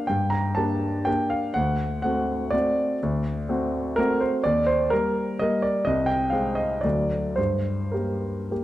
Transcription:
grand piano
0.07 G2 G5
0.30 A#5
0.55 A#3 D4 G4 A5
1.05 A#3 D4 G4 G5
1.30 F5
1.54 D2 F#5
2.02 A3 C4 F#4 F#5
2.51 A3 C4 F#4 D5
3.03 D2
3.49 A3 C4 F#4
3.96 A3 C4 F#4 A#4
4.20 C5
4.44 D#2 D5
4.66 C5
4.90 G3 A#3 A#4
5.39 G3 A#3 A#4 D#5
5.62 D5
5.85 C2 D#5
6.06 G5
6.30 G#3 C4 G#4 F5
6.55 D#5
6.81 D2 F#3 A3 A4 D5
7.36 G2 C5
7.92 G3 A#3 G4 A#4
8.51 G3 A#3 G4

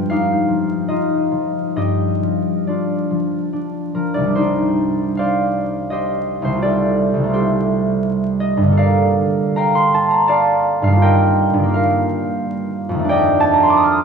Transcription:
harp
Already playing: G2 F3 F4 B4 G5
0.10 D#4 G4 F5
0.48 F3
0.88 D#4 F4 D#5
1.31 F3
1.76 G2 G4 D#5
2.22 F3
2.67 D4 F4 D5
3.11 F3
3.53 D4
3.94 F3 A#4
4.14 C2 D5
4.19 D#3
4.25 G3
4.30 D4
4.35 D#4 G4 C5
5.17 C5 D5 F5
5.90 G4 C5 D#5
6.42 C2 C5
6.47 D#3
6.52 A3
6.57 F4
6.62 G4 A4 D5
7.14 C2
7.19 D#3
7.24 A3
7.29 F4
7.33 G4 A4 C5
8.40 D#5
8.57 G2
8.61 D3
8.67 A#3
8.72 A4
8.77 A#4 D5 F5
9.56 F5 G5 A#5
9.75 C6
9.94 A5
10.11 A#5
10.28 D5 F5 A5
10.82 G2 F5
10.87 D#3
10.92 A#3
10.97 F4
11.02 A#4 D#5 G5
11.54 G2
11.58 D#3
11.63 A#3
11.68 F4
11.74 A#4 F5
12.89 F2
12.94 D#3
12.99 A3
13.04 D4
13.09 D5 D#5 G5
13.40 A5
13.54 A#5
13.63 C6
13.70 D6
13.77 D#6
13.84 F6
13.92 D#6

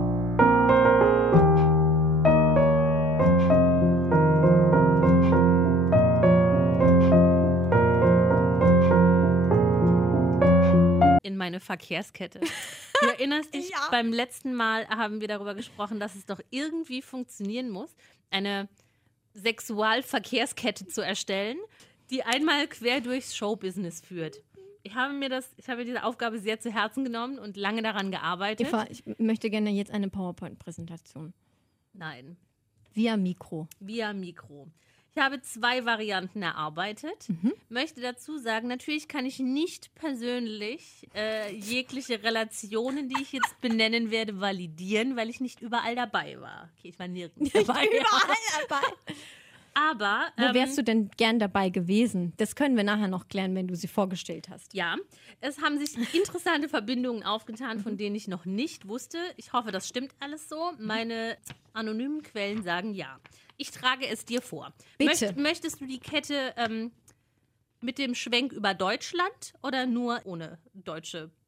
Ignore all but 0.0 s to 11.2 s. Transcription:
grand piano
Already playing: A#1
0.39 A#3 C4 A#4
0.69 C5
0.85 A#4
1.01 G#4
1.32 D#2 G4
2.25 A#3 D#4 D#5
2.56 C#5
3.19 F2 C5
3.50 C3 D#5
3.82 F3
4.11 D#3 A#4
4.43 F3 C5
4.73 C3 A#4
5.03 F2 C5
5.32 F3 A#4
5.65 C3
5.92 A#2 D#5
6.23 F3 C#5
6.53 C3
6.80 F2 C5
7.12 F3 D#5
7.44 C3
7.72 A#2 A#4
8.02 F3 C5
8.30 C3 A#4
8.61 F2 C5
8.91 F3 A#4
9.23 C3
9.51 A#2 G#4
9.82 F3
10.13 C3
10.41 F2 C#5
10.73 F3
11.01 C#3 F5

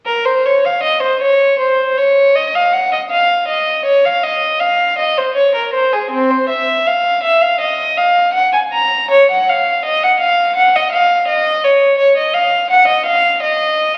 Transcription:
violin
0.06 A#4
0.25 C5
0.46 C#5
0.65 F5
0.83 D#5
1.03 C5
1.22 C#5
1.59 C5
1.98 C#5
2.36 D#5
2.55 F5
2.73 F#5
2.93 D#5
3.11 F5
3.48 D#5
3.86 C#5
4.05 F5
4.23 D#5
4.60 F5
4.99 D#5
5.18 C5
5.35 C#5
5.55 A#4
5.74 C5
5.93 G#4
6.11 C4
6.30 C5
6.49 E5
6.87 F5
7.23 E5
7.41 F5
7.61 D#5
7.97 F5
8.33 F#5
8.53 G#5
8.73 A#5
9.11 C#5
9.31 F#5
9.49 F5
9.85 D#5
10.03 F#5
10.20 F5
10.56 F#5
10.75 D#5
10.92 F5
11.28 D#5
11.64 C#5
11.98 C#5
12.18 D#5
12.34 F5
12.71 F#5
12.88 D#5
13.06 F5
13.43 D#5

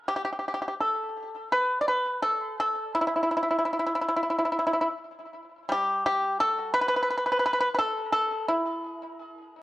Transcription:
pipa
0.08 G4
0.16 G4
0.25 G4
0.33 G4
0.39 G4
0.48 G4
0.54 G4
0.62 G4
0.68 G4
0.80 A4
1.52 B4
1.81 D5
1.88 B4
2.23 A4
2.60 A4
2.95 E4
3.01 E4
3.07 E4
3.16 E4
3.23 E4
3.31 E4
3.37 E4
3.43 E4
3.50 E4
3.58 E4
3.65 E4
3.73 E4
3.79 E4
3.86 E4
3.95 E4
4.01 E4
4.08 E4
4.16 E4
4.23 E4
4.30 E4
4.38 E4
4.45 E4
4.52 E4
4.59 E4
4.67 E4
4.73 E4
4.81 E4
5.69 G3 G4
6.06 G4
6.40 A4
6.74 B4
6.81 B4
6.88 B4
6.96 B4
7.03 B4
7.11 B4
7.18 B4
7.26 B4
7.32 B4
7.40 B4
7.46 B4
7.53 B4
7.61 B4
7.75 B4
7.79 A4
8.13 A4
8.48 E4

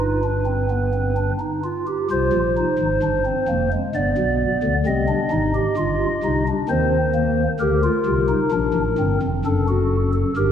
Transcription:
pipe organ
Already playing: G1 G2 B4
0.00 D#4
0.23 D4
0.46 C4
0.70 B3
0.94 C4
1.17 D4
1.40 D#4
1.64 F4
1.87 G4
2.11 C2 C3 F4 C5
2.33 A#1 A#2
2.57 D#4
2.79 G#1 G#2
3.03 G1 G2 D4
3.25 C4
3.48 F1 F2 A#3
3.73 G#3
3.95 G1 G2 B3 D5
4.18 B1 B2
4.63 D2 D3
4.86 C2 C3 C4 D#5
5.08 D4
5.31 G#1 G#2 D#4
5.55 G4
5.77 G1 G2 F4
6.24 C2 C3 D#4
6.47 D4
6.69 D#2 D#3 C4 C5
7.15 A#3
7.60 D2 D3 G4 A#4
7.84 F4
8.06 C2 C3
8.29 D#4
8.52 A#1 A#2 D4
8.74 A1 A2
8.98 G1 G2 C4
9.22 F1 F2
9.45 F#1 F#2 D4 A4
9.68 F#4
10.13 A4
10.37 G1 G2 G4 A#4

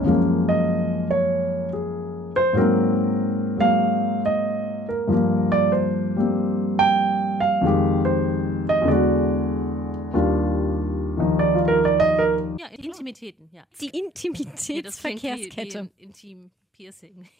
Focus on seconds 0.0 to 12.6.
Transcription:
grand piano
Already playing: C#4
0.03 F#2 F3 G#3
0.09 A#3
0.49 D#5
1.11 C#5
1.73 G#4
2.36 C5
2.53 G#2 F#3 A#3
2.57 C4 A#4
3.57 F#3 G#3 A#3 F5
4.26 D#5
4.89 A#4
5.08 G2 F3
5.13 A#3
5.52 D5
5.72 C5
6.17 G3 A#3 C4
6.79 G5
7.40 F5
7.61 F2 D#3 G#3
7.67 G4
8.05 C5
8.69 D#5
8.82 E2 D3
8.88 G#3 D5
8.92 F#4
10.13 D#2 G3 D4 F4
11.17 D#3 F3 D#4
11.39 D5
11.55 F4
11.68 A#4
11.85 D5
12.00 D#5
12.19 A#4

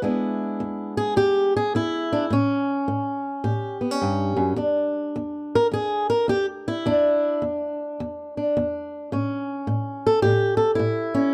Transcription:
steel-string acoustic guitar
0.02 E2 G#3 B3 D4 E4
0.60 E2
0.97 G#4
1.16 E2 G4
1.57 G#4
1.75 E2 E4
2.13 D4
2.30 A2 C#4
2.88 A2
3.44 A2 G4
3.81 B3
3.91 C#4
4.02 G2
4.37 F#2
4.56 E2 D4
5.16 E2
5.55 A#4
5.72 E2 G#4
6.10 A#4
6.28 E2 G4
6.68 E4
6.86 E2 D4
7.42 E2
8.00 E2
8.37 D4
8.57 E2
9.12 A2 C#4
9.67 A2
10.07 A4
10.22 A2 G4
10.57 A4
10.75 A2 E4
11.14 C#4

